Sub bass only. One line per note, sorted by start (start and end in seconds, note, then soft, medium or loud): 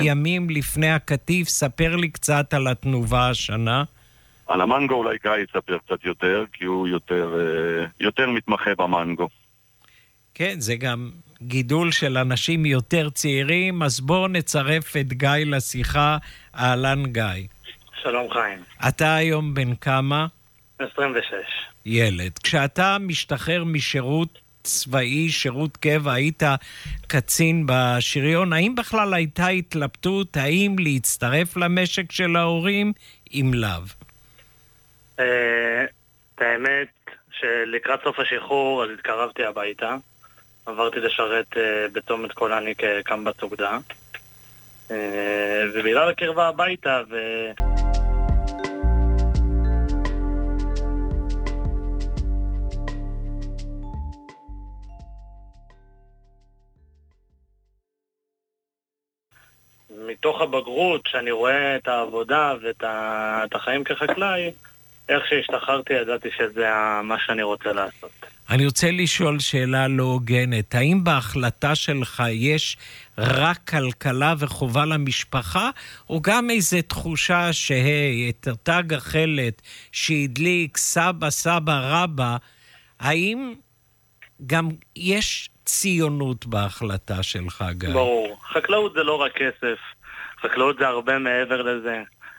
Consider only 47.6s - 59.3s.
47.60 48.26 F1 medium
48.29 48.45 F1 loud
48.83 49.31 A#1 medium
49.35 49.85 A#1 loud
49.88 51.08 F1 medium
51.11 52.14 F1 medium
52.17 52.67 G1 loud
52.71 53.90 D1 medium
53.94 54.10 D2 medium
54.48 54.96 G1 medium
54.99 55.50 G1 loud
55.53 56.73 D1 loud
56.76 57.11 D2 medium
57.11 57.28 F1 medium
57.30 57.45 C2 medium
57.47 57.78 G1 medium